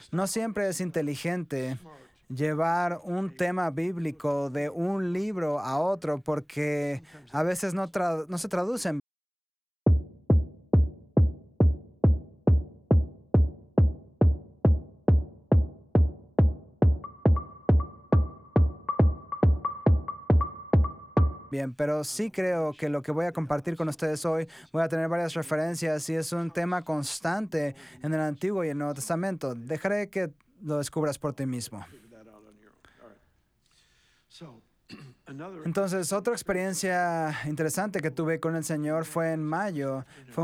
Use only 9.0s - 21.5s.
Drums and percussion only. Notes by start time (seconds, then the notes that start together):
9.86 kick
10.30 kick
10.73 kick
11.17 kick
11.60 kick
12.04 kick
12.47 kick
12.91 kick
13.34 kick
13.78 kick
14.21 kick
14.65 kick
15.08 kick
15.52 kick
15.95 kick
16.39 kick
16.82 kick
17.04 high woodblock
17.26 kick
17.36 high woodblock
17.69 kick
17.80 high woodblock
18.12 kick, high woodblock
18.56 kick, high woodblock
18.89 high woodblock
18.99 kick
19.32 high woodblock
19.43 kick
19.65 high woodblock
19.86 kick
20.08 high woodblock
20.30 kick
20.41 high woodblock
20.73 kick
20.84 high woodblock
21.17 kick, high woodblock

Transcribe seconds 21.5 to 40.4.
bien, pero sí creo que lo que voy a compartir con ustedes hoy voy a tener varias referencias y es un tema constante en el Antiguo y el Nuevo Testamento. Dejaré que lo descubras por ti mismo. Entonces, otra experiencia interesante que tuve con el Señor fue en mayo. Fue